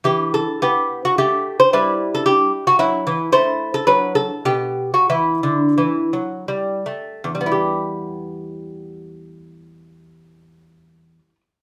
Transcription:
<<
  \new Staff \with { instrumentName = "Lute" } { \time 3/4 \key e \minor \tempo 4 = 91 << { g'8 a'8 g'8. fis'16 g'8. c''16 | b'8. a'16 g'8. fis'16 e'4 | c''8. a'16 b'8 a'8 g'8. fis'16 | e'2~ e'8 r8 |
<e, g b e' g'>2.~ | <e, g b e' g'>2. | } \\ { e'2. | e'2. | e'2 r4 | r2. |
r2. | r2. | } >> }
  \new Staff \with { instrumentName = "Lute" } { \clef bass \time 3/4 \key e \minor e4 b4 a4 | g2 fis8 e8 | a4 fis4 b,4 | e8 d8 e8 fis8 g8 a8 |
r2. | r2. | }
>>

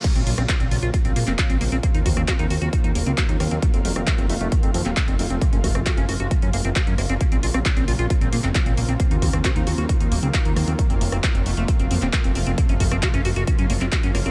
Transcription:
<<
  \new Staff \with { instrumentName = "Acid bass" } { \time 4/4 \key bes \minor \tempo 4 = 134 bes16 c'16 f'16 c'16 f'16 c'16 f'16 f'16 f'16 c'16 bes16 c'16 f'16 c'16 bes16 c'16 | bes16 ees'16 ges'16 c'16 ges'16 ees'16 ges'16 ges'16 ges'16 ees'16 bes16 c'16 ges'16 ees'16 bes16 c'16 | a16 c'16 a16 c'16 a16 c'16 a16 a16 a16 c'16 c'16 c'16 a16 c'16 c'16 c'16 | bes16 des'16 ges'16 c'16 ges'16 des'16 ges'16 ges'16 ges'16 des'16 bes16 c'16 ges'16 des'16 bes16 c'16 |
bes16 c'16 f'16 c'16 f'16 c'16 f'16 f'16 f'16 c'16 bes16 c'16 f'16 c'16 bes16 c'16 | bes16 ees'16 ges'16 c'16 ges'16 ees'16 ges'16 ges'16 ges'16 ees'16 bes16 c'16 ges'16 ees'16 bes16 c'16 | a16 c'16 a16 c'16 a16 c'16 a16 a16 a16 c'16 c'16 c'16 a16 c'16 c'16 c'16 | bes16 des'16 ges'16 c'16 ges'16 des'16 ges'16 ges'16 ges'16 des'16 bes16 c'16 ges'16 des'16 bes16 c'16 | }
  \new Staff \with { instrumentName = "Analog synth bass" } { \clef bass \time 4/4 \key bes \minor r16 bes,,16 bes,,16 bes,,16 r16 bes,,16 bes,,16 bes,,16 r16 bes,,16 bes,16 f,,16 r16 bes,,16 bes,,16 bes,,16 | r16 ees,16 ees,16 ees,16 r16 ees,16 ees,16 ees,16 r16 ees,16 ees,,16 des,16 r16 ees,16 ees,16 ees,16 | r16 f,,16 f,,16 f,,16 r16 f,,16 f,,16 f,,16 r16 f,,16 f,16 ees,,16 r16 f,,16 f,,16 f,,16 | r16 ges,,16 ges,,16 ges,,16 r16 ges,,16 ges,,16 ges,,16 r16 ges,16 ges,,16 ges,,16 r16 ges,16 ges,,16 ges,,16 |
r16 bes,,16 bes,,16 bes,,16 r16 bes,,16 bes,,16 bes,,16 r16 bes,,16 bes,16 f,,16 r16 bes,,16 bes,,16 bes,,16 | r16 ees,16 ees,16 ees,16 r16 ees,16 ees,16 ees,16 r16 ees,16 ees,,16 des,16 r16 ees,16 ees,16 ees,16 | r16 f,,16 f,,16 f,,16 r16 f,,16 f,,16 f,,16 r16 f,,16 f,16 ees,,16 r16 f,,16 f,,16 f,,16 | r16 ges,,16 ges,,16 ges,,16 r16 ges,,16 ges,,16 ges,,16 r16 ges,16 ges,,16 ges,,16 r16 ges,16 ges,,16 ges,,16 | }
  \new DrumStaff \with { instrumentName = "Drums" } \drummode { \time 4/4 <cymc hh bd>16 hh16 hho16 <hh ss>16 <hc hh bd>16 hh16 hho16 hh16 <hh bd>16 hh16 hho16 <hc hh>16 <hc hh bd>16 hh16 hho16 hh16 | <hh bd>16 hh16 <hho bd>16 <hh ss>16 <hc hh bd>16 hh16 hho16 hh16 <hh bd>16 hh16 hho16 hh16 <hc hh bd>16 hh16 <hho ss>16 hh16 | <hh bd>16 hh16 hho16 <hh ss>16 <hc hh bd>16 hh16 hho16 hh16 <hh bd>16 hh16 hho16 <hc hh>16 <hc hh bd>16 hh16 hho16 hh16 | <hh bd>16 hh16 <hho bd>16 <hh ss>16 <hc hh bd>16 hh16 hho16 hh16 <hh bd>16 hh16 hho16 hh16 <hc hh bd>16 hh16 <hho ss>16 hh16 |
<hh bd>16 hh16 hho16 <hh ss>16 <hc hh bd>16 hh16 hho16 hh16 <hh bd>16 hh16 hho16 <hc hh>16 <hc hh bd>16 hh16 hho16 hh16 | <hh bd>16 hh16 <hho bd>16 <hh ss>16 <hc hh bd>16 hh16 hho16 hh16 <hh bd>16 hh16 hho16 hh16 <hc hh bd>16 hh16 <hho ss>16 hh16 | <hh bd>16 hh16 hho16 <hh ss>16 <hc hh bd>16 hh16 hho16 hh16 <hh bd>16 hh16 hho16 <hc hh>16 <hc hh bd>16 hh16 hho16 hh16 | <hh bd>16 hh16 <hho bd>16 <hh ss>16 <hc hh bd>16 <hh ss>16 hho16 hh16 <hh bd>16 hh16 hho16 <hc hh>16 <hc hh bd>16 hh16 <hho ss>16 hh16 | }
>>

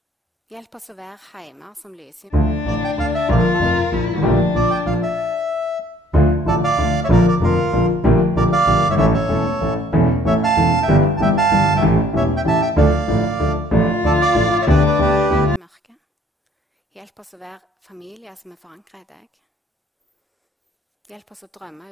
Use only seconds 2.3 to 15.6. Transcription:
<<
  \new Staff \with { instrumentName = "Bandoneon" } { \time 3/4 \key d \minor \tempo 4 = 190 r4 d''8 g''8 f''8 e''8 | d''16 bes'8 a'16 bes'4. r8 | r4 d''8 g''8 f''8 e''8~ | e''2 r4 |
r4 <a' d''>8 <d'' f''>4~ <d'' f''>16 <cis'' e''>16 | <bes' d''>8 <bes' d''>8 <f' bes'>4. r8 | r4 <bes' d''>8 <d'' f''>4~ <d'' f''>16 <cis'' e''>16 | <cis'' e''>8 <a' cis''>2 r8 |
r4 <cis'' e''>8 <f'' a''>4~ <f'' a''>16 <e'' g''>16~ | <e'' g''>16 r8 r32 a''32 <e'' g''>8 <f'' a''>4~ <f'' a''>16 <e'' g''>16~ | <e'' g''>16 r8. \tuplet 3/2 { <cis'' e''>8. r16 <e'' g''>8 } <e'' a''>8 <e'' g''>8 | <d'' f''>2~ <d'' f''>8 r8 |
r4 <a' d''>8 <d'' f''>4~ <d'' f''>16 <cis'' e''>16 | <b' d''>8 <b' d''>8 <g' b'>4. r8 | }
  \new Staff \with { instrumentName = "Cello" } { \time 3/4 \key d \minor d'2. | f'2 e'4 | d'2. | r2. |
r2. | r2. | r2. | r2. |
r2. | r2. | r2. | r2. |
f'2. | d'2 e'8 f'8 | }
  \new Staff \with { instrumentName = "Grand piano" } { \clef bass \time 3/4 \key d \minor <d, d f a f'>8 r8 <a,, a,>8 r8 <d, d>8 r8 | <bes,, bes, d f bes f'>8 r8 <f,, f,>8 r8 <bes,, bes,>8 r32 g,,32 gis,,32 a,,32 | <bes,, bes, d a bes g'>8 r8 <bes,, bes,>8 r8 <bes,, bes,>8 r8 | r2. |
<d, d f a f'>8 r8 <a,, a, d f a f'>8 r8 <d, d f a f'>8 r8 | <bes,, bes, d f bes f'>8 r8 <f,, f, d f bes f'>8 r8 <bes,, bes, d f bes f'>8 r8 | <bes,, bes, d a bes g'>8 r8 <bes,, bes, d a bes g'>8 r8 <bes,, bes, d a bes g'>8 r32 fis,,32 g,,32 gis,,32 | <a,, a, e a cis' a'>8 r8 <e,, e, e a cis' a'>8 r8 <a,, a, e a cis' a'>8 r8 |
<e,, e, e a cis' a'>8 r8 <a,, a, e a cis' a'>8 r8 <e,, e, e a cis' a'>8 r8 | <g,, g, e g b g'>8 r8 <g,, g, e g b g'>8 r8 <g,, g, e g b g'>8 r32 fis,,32 g,,32 gis,,32 | <a,, a, e a cis' g'>8 r8 <e,, e, e a cis' g'>8 r8 <a,, a, e a cis' g'>8 r8 | <d, d f a d' a'>8 r8 <a,, a, f a d' a'>8 r8 <d, d f a d' a'>8 r8 |
<a,, a, f a d' a'>8 r8 <d, d f a d' a'>8 r8 <a,, a, f a d' a'>8 r8 | <d, d a b g'>8 r8 <d, d a b g'>8 r8 <d, d a b g'>8 r32 cis,32 r16 | }
  \new Staff \with { instrumentName = "Double bass" } { \clef bass \time 3/4 \key d \minor d,8 r8 a,,8 r8 d,8 r8 | bes,,8 r8 f,,8 r8 bes,,8 gis,,8 | bes,,8 r8 bes,,8 r8 bes,,8 r8 | r2. |
d,8 r8 a,,8 r8 d,8 r8 | bes,,8 r8 f,,8 r8 bes,,8 r8 | bes,,8 r8 bes,,8 r8 bes,,8 g,,8 | a,,8 r8 e,,8 r8 a,,8 r8 |
e,,8 r8 a,,8 r8 e,,8 r8 | g,,8 r8 g,,8 r8 g,,8 g,,8 | a,,8 r8 e,,8 r8 a,,8 r8 | d,8 r8 a,,8 r8 d,8 r8 |
a,,8 r8 d,8 r8 a,,8 r8 | d,8 r8 d,8 r8 d,8 d,8 | }
>>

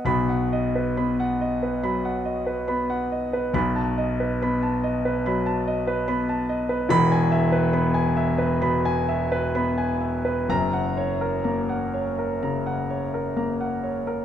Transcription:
<<
  \new Staff \with { instrumentName = "Grand piano" } { \time 4/4 \key fis \mixolydian \tempo 4 = 69 << { b''8 r2. r8 | b''8 r2. r8 | b''8 r2. r8 | ais''8 r2. r8 | } \\ { r16 fis''16 dis''16 b'16 b''16 fis''16 dis''16 b'16 b''16 fis''16 dis''16 b'16 b''16 fis''16 dis''16 b'16 | r16 a''16 dis''16 b'16 b''16 a''16 dis''16 b'16 b''16 a''16 dis''16 b'16 b''16 a''16 dis''16 b'16 | r16 gis''16 e''16 b'16 b''16 gis''16 e''16 b'16 b''16 gis''16 e''16 b'16 b''16 gis''16 e''16 b'16 | r16 fis''16 cis''16 ais'16 ais''16 fis''16 cis''16 ais'16 ais''16 fis''16 cis''16 ais'16 ais''16 fis''16 cis''16 ais'16 | } >> }
  \new Staff \with { instrumentName = "Grand piano" } { \clef bass \time 4/4 \key fis \mixolydian <b,, b,>4 b4 fis4 b4 | <b,, b,>4 b4 fis4 b4 | <e,, e,>4 b4 b,4 b4 | <fis,, fis,>4 ais4 cis4 ais4 | }
>>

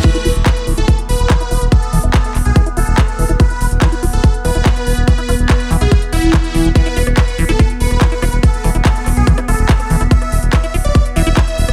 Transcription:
<<
  \new Staff \with { instrumentName = "Supersaw synth" } { \time 4/4 \key e \major \tempo 4 = 143 b'8 r8 b'8 r16 a'8 r16 b'4~ b'16 r16 | a'8 r8 a'8 r16 gis'8 r16 a'4~ a'16 r16 | b'8 r8 b'8 r16 a'8 r16 b'4~ b'16 r16 | b'8 r8 b'8 r16 gis'8 r16 e'4~ e'16 r16 |
b'8 r8 b'8 r16 a'8 r16 b'4~ b'16 r16 | a'8 r8 a'8 r16 gis'8 r16 a'4~ a'16 r16 | e''8 r8 e''8 r16 d''8 r16 e''4~ e''16 r16 | }
  \new Staff \with { instrumentName = "Acid bass" } { \time 4/4 \key e \major e16 e'16 f'16 r8. e16 e'16 f'16 r8. e16 e'16 f'16 r16 | r8 e16 e'16 f'16 r8. e16 e'16 f'16 r8. e16 e'16 | f'16 r8. e16 e'16 f'16 r8. e16 e'16 f'16 r8. | e16 e'16 f'16 r8. e16 e'16 f'16 r16 e'16 r16 e16 r16 e16 f16 |
e16 e'16 f'16 r8. e16 e'16 f'16 r8. e16 e'16 f'16 r16 | r8 e16 e'16 f'16 r8. e16 e'16 f'16 r8. e16 e'16 | f'16 r8. e16 e'16 f'16 r8. e16 e'16 f'16 r8. | }
  \new Staff \with { instrumentName = "Synth drone" } { \time 4/4 \key e \major b1~ | b1~ | b1~ | b1~ |
b1~ | b1~ | b1 | }
  \new Staff \with { instrumentName = "Analog synth bass" } { \clef bass \time 4/4 \key e \major r8 e,,16 e,,16 r8 d,,16 d,,16 r8 e,,16 e,,16 r8 e,,16 e,,16 | r8 e,,16 e,,16 r8 e,,16 b,,16 r8 e,,16 e,,16 r8 e,,16 e,,16 | r8 e,,16 e,,16 r8 d,,16 d,,16 r8 e,,16 e,,16 r8 e,,16 e,,16 | r8 e,,16 e,,16 r8 e,,16 b,,16 r8 e,,16 e,,16 r8 d,,16 e,,16 |
r8 e,,16 e,,16 r8 d,,16 d,,16 r8 e,,16 e,,16 r8 e,,16 e,,16 | r8 e,,16 e,,16 r8 e,,16 b,,16 r8 e,,16 e,,16 r8 e,,16 e,,16 | r8 e,,16 e,,16 r8 d,,16 d,,16 r8 e,,16 e,,16 r8 e,,16 e,,16 | }
  \new DrumStaff \with { instrumentName = "Drums" } \drummode { \time 4/4 <cymc hh bd>16 hh16 hho16 hh16 <hc hh bd>16 hh16 hho16 hh16 <hh bd>16 hh16 hho16 hh16 <hc hh bd>16 hh16 hho16 hh16 | <hh bd>16 hh16 hho16 hh16 <hc hh bd>16 hh16 <hc hho>16 hh16 <hh bd>16 hh16 hho16 hh16 <hc hh bd>16 hh16 hho16 hh16 | <hh bd>16 hh16 hho16 hh16 <hc hh bd>16 hh16 hho16 hh16 <hh bd>16 hh16 hho16 hh16 <hc hh bd>16 hh16 hho16 hh16 | <hh bd>16 hh16 hho16 hh16 <hc hh bd>16 hh16 <hc hho>16 hh16 <hh bd>16 hh16 hho16 hh16 <hc hh bd>16 hh16 hho16 hh16 |
<hh bd ss>16 hh16 hho16 <hh ss>16 <hc hh bd>16 hh16 hho16 <hh ss>16 <hh bd>16 hh16 hho16 <hh ss>16 <hc hh bd>16 hh16 <hho ss>16 hh16 | <hh bd>16 hh16 <hho ss>16 hh16 <hc hh bd>16 hh16 <hc hho ss>16 hh16 <hh bd>16 <hh ss>16 hho16 hh16 <hc hh bd>16 <hh ss>16 hho16 hh16 | <hh bd>16 <hh ss>16 hho16 hh16 <hc hh bd ss>16 hh16 hho16 hh16 <hh bd ss>16 hh16 hho16 hh16 <hc hh bd ss>16 hh16 hho16 <hh ss>16 | }
>>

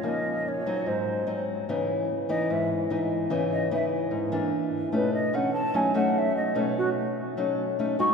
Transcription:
<<
  \new Staff \with { instrumentName = "Flute" } { \time 4/4 \key aes \mixolydian \tempo 4 = 147 ees''4 des''4 c''4. r8 | \key cis \minor r4. dis''8 e''8 r4. | r8 dis''8 e''8 r2 r8 | b'8 dis''8 fis''8 a''8 gis''8 fis''8 e''8 dis''8 |
cis''8 fis'8 r2 r8 cis'''8 | }
  \new Staff \with { instrumentName = "Nylon-string guitar" } { \time 4/4 \key aes \mixolydian << { <f bes ees'>4. <ges c' ees'>4. <ges c' ees'>4 | \key cis \minor <e b dis'>4 r8 <e b dis'>4. <e b dis'>4 | <e b dis'>4 <e b dis'>4. <e ais d'>4. | <a cis' dis'>8 r8 <a cis' dis'>8 r8 <a cis' dis'>8 <a cis' dis'>4. |
<a cis' dis'>2 <a cis' dis'>8 r8 <a cis' dis'>8 <gis dis' fis'>8 | } \\ { des2 aes,2 | cis2 gis,2 | cis2 gis,4 r4 | b,2 fis2 |
b,2 fis4 r4 | } >> }
>>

